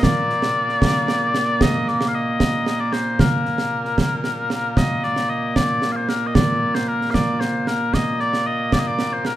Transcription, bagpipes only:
Already playing: A#2 A#3
0.04 D5
1.62 D#5
1.88 D5
2.08 F5
2.14 D#5
2.80 D5
2.93 C5
3.20 A#4
4.77 D#5
5.04 D5
5.29 D#5
5.56 D5
5.92 F5
5.96 C5
6.09 A#4
6.27 D#5
6.35 D5
6.75 C5
6.88 A#4
7.11 D5 F5
7.40 C5
7.67 A#4
7.94 D#5
8.20 D5
8.46 D#5
8.73 D5
8.79 D#5
8.87 D5
9.13 C5
9.26 A#4

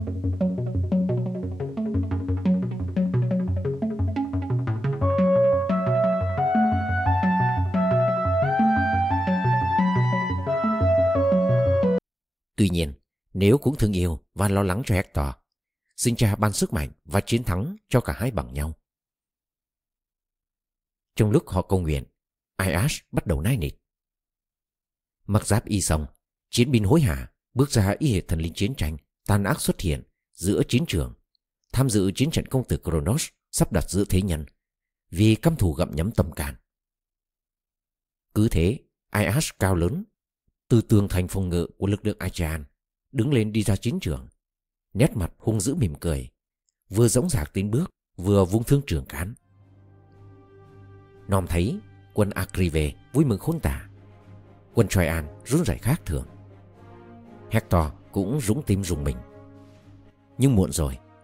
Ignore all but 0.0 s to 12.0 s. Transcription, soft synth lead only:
5.01 C#5
5.69 E5
6.38 F#5
7.06 A5
7.74 E5
8.42 G5
9.11 A5
9.79 B5
10.47 E5
11.15 C#5
11.83 B4

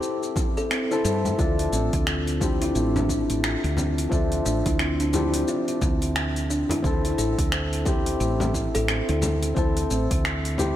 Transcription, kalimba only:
Already playing: C4
0.37 E4
0.57 A4
0.71 C4
0.91 E4
1.05 A4
1.39 F4
1.73 C4
2.42 D4
2.62 E4
2.76 C4
2.96 D4
3.10 E4
3.44 F4
3.78 C4
4.46 D4
4.66 E4
4.80 C4
5.01 D4
5.14 E4
5.48 F4
5.82 C4
6.50 D4
6.71 E4
6.84 C4
7.05 E4
7.18 A4
7.52 C5
7.86 C4
8.55 E4
8.75 A4
8.89 C4
9.09 E4
9.23 A4
9.57 C5
9.91 C4
10.59 E4

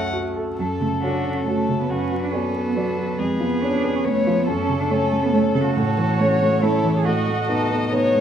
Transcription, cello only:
Already playing: F#4
0.59 F#3
0.81 A3
1.03 D4
1.37 C#4
1.46 A3
1.80 B3
1.90 C#4
2.22 D4
2.32 C#4
2.66 B3
2.76 F#3
3.18 G#3
3.40 B3
3.63 D4
3.96 C#4
4.06 A3
4.40 B3
4.48 C#4
4.81 D4
4.92 C#4
5.24 B3
5.34 A3
5.55 A4
5.66 F#4
6.63 E4
6.97 G#4
7.05 F#4

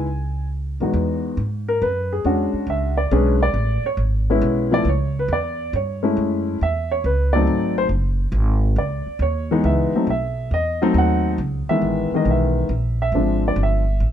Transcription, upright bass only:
Already playing: C#2
0.80 B2
0.94 E2
1.37 G#2
1.82 F#2
2.25 E2
2.53 muted upright bass stroke
2.67 C#2
3.11 B1
3.54 A1
3.84 muted upright bass stroke
3.97 G#1
4.42 B1
4.85 C#2
5.28 E2
5.73 G2
6.17 F#2
6.61 E2
7.04 C#2
7.47 G#1
7.89 F#1
8.32 G#1
8.76 C#2
9.06 muted upright bass stroke
9.19 D#2
9.64 C#2
9.92 muted upright bass stroke
10.07 B1
10.51 E2
10.94 D#2
11.38 C#2
11.68 muted upright bass stroke
11.82 A1
12.11 muted upright bass stroke
12.25 B1
12.69 A#1
13.12 G#1
13.56 G1
14.00 A1

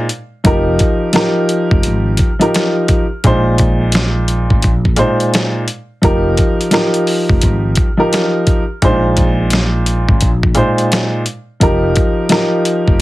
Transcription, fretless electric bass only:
0.45 F1
1.72 F1
1.85 G#1
3.25 A#1
4.51 G#1
4.65 A#1
6.04 F1
7.30 F1
7.44 G#1
8.83 A#1
10.09 G#1
10.23 A#1
11.62 F1
12.88 F1

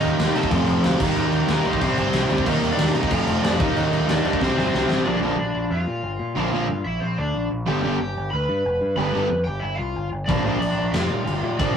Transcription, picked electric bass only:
0.03 D#2
0.19 D#2
0.35 C3
0.51 F1
0.67 F1
0.83 D2
1.00 D#2
1.16 D#2
1.32 D#2
1.49 D#2
1.66 D#2
1.81 C2
1.98 G1
2.13 C2
2.29 D2
2.47 D#2
2.62 D#2
2.79 D#2
2.94 C3
3.11 F1
3.27 F1
3.44 F1
3.60 D#2
3.77 D#2
3.93 D#2
4.08 D#2
4.25 D#2
4.41 C2
4.58 G1
4.74 C2
4.90 A1
5.07 A#1
5.22 A#1
5.38 A#1
5.54 A#1
5.70 F2
5.87 A#2
6.03 G1
6.19 A#2
6.36 A#1
6.53 A#1
6.68 G2
6.86 A#1
7.02 A#1
7.18 D2
7.35 A#1
7.51 A#1
7.67 G1
7.83 G1
8.00 G1
8.17 G1
8.33 D2
8.49 G2
8.65 F1
8.81 G2
8.97 G1
9.13 G1
9.29 F2
9.46 G1
9.62 G1
9.79 C2
9.96 G1
10.12 G1
10.29 A#1
10.45 A#1
10.61 A#1
10.78 A#1
10.93 F2
11.10 A#2
11.26 G1
11.43 A#2
11.60 A#1

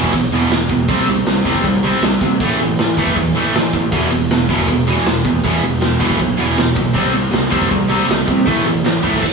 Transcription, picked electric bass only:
0.13 B1
0.30 E1
0.50 E1
0.69 E1
0.88 C2
1.06 C2
1.25 C2
1.45 C2
1.64 C2
2.01 C2
2.21 C3
2.40 A1
2.58 A1
2.77 A1
2.97 A1
3.16 E2
3.35 A1
3.54 A1
3.73 A1
3.92 E1
4.12 E1
4.30 E1
4.49 E1
4.68 E1
5.06 E1
5.25 E2
5.44 E1
5.63 E1
5.81 E1
6.00 E1
6.19 B1
6.38 E1
6.57 E1
6.76 B1
6.95 C2
7.14 C2
7.33 C2
7.52 C2
7.71 C2
8.09 C2
8.28 C3
8.47 A1
8.64 A1
8.82 A1
9.04 A1

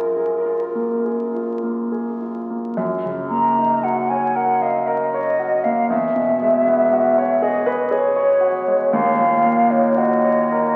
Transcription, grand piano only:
Already playing: F#2 F4 G#4
0.16 G#4
0.46 F4
0.75 A#3
1.05 G#4
1.34 F4
1.63 A#3
1.92 G#4
2.22 F4
2.50 A#3
2.77 F#2
3.05 C#3
3.31 A#3
3.58 D#4
3.85 F#4
4.11 C#5
4.36 A#4
4.62 D#5
4.87 A#4
5.14 C#5
5.39 F#4
5.65 A#3
5.90 E2
6.16 B2
6.42 G#3
6.67 B3
6.93 F#4
7.18 C#5
7.42 G#4
7.66 B4
7.91 G#4
8.16 C#5
8.41 F#4
8.67 G#3
8.93 D#2
9.19 A#2
9.45 A#3
9.72 D#4
9.97 F#4
10.24 C#5
10.52 A#4

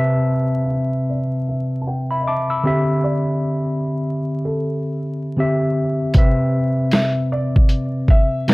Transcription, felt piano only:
0.64 F5
0.71 E5
1.09 D5
1.48 E5
1.82 A5
1.87 G5
2.21 D#5
2.26 E5
3.04 D5
4.45 A4
6.93 E5
7.32 D5
8.10 E5

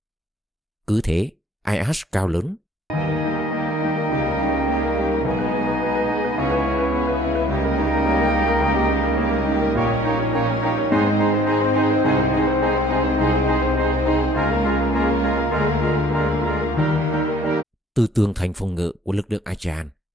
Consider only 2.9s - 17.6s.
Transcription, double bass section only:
2.95 D#2
4.10 C#2
5.26 B1
6.38 C#2
9.78 A#1
10.91 G#1
12.05 C2
14.36 C#2
15.54 D2
16.79 D#2

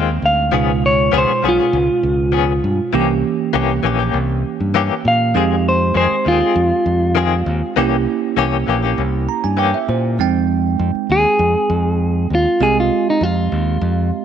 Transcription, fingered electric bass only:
Already playing: D#2
0.22 D2
0.53 C#2
1.13 C#2
1.29 muted fingered electric bass stroke
1.44 B1
1.73 C#2
2.03 C#2
2.64 G2
2.93 C2
3.54 C2
3.83 A#1
4.14 C2
4.60 G2
5.05 A#2
5.35 F2
5.95 F2
6.11 muted fingered electric bass stroke
6.26 D#2
6.56 F2
6.86 F2
7.46 D#2
7.77 C2
8.37 C2
8.68 A#1
8.98 C2
9.44 G2
9.89 A#2
10.19 F2
10.79 F2
10.95 muted fingered electric bass stroke
11.09 D#2
11.39 F2
11.70 F2
12.30 D#2
12.60 C2
13.21 F2
13.52 D#2
13.81 F2

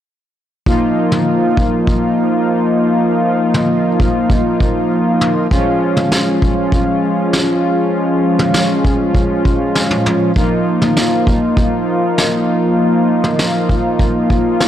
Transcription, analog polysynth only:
0.67 F3 A#3 D#4 F4
5.51 F3 G#3 C#4 F4
10.36 F3 A#3 D#4 F4

